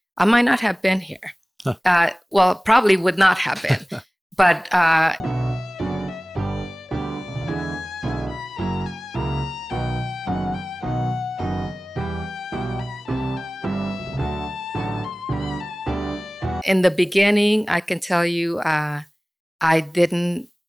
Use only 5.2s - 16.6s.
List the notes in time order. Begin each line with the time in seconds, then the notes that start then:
5.24 B1 B2 D3 F#3 B3 D4 F#4 E5
5.79 F#1 F#2 D3 F#3 B3 D4 F#4 D5
6.08 E5
6.35 G1 G2 D3 G3 B3 D4 G4 D5
6.91 D2 D3 G3 B3 D4 G4 D5
7.26 C#2
7.33 D2
7.40 D#2
7.47 E2 D3 E3 G#3 B3 D4 E4 G#5
8.03 B1 B2 D3 G#3 B3 D4 E4
8.30 B5
8.57 F#1 F#2 C#3 F#3 A#3 E4 A#5
8.86 G#5
9.14 C#2 C#3 F#3 A#3 E4 A#5
9.70 B1 B2 D#3 F#3 B3 D#4 F#4 G5
10.26 F#1 F#2 D#3 F#3 B3 D#4 F#4 F#5
10.54 G5
10.82 B1 B2 D#3 F#3 B3 D#4 F#4 F#5
11.39 F#1 F#2 D#3 F#3 B3 D#4 F#4 D#5
11.95 E2 E3 G3 B3 E4 G4 G5
12.52 B1 B2 E3 G3 B3 E4 G4
12.80 B5
13.07 C2 C3 E3 G3 C4 E4 G4 A5
13.37 G5
13.63 G1 G2 E3 G3 C4 E4 G4 E5
13.99 B1
14.06 C2
14.12 C#2
14.19 D2 D3 F#3 A3 D4 F#4 A5
14.75 A1 A2 D3 F#3 A3 D4 F#4
15.05 C6
15.29 D2 D3 G3 B3 D4 G4 B5
15.61 A5
15.86 D2 D3 G3 B3 D4 G4 D5
16.42 E2 E3 G3 B3 E4 F#4 F#5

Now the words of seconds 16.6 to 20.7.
in the beginning, I can tell you. Uh, I didn't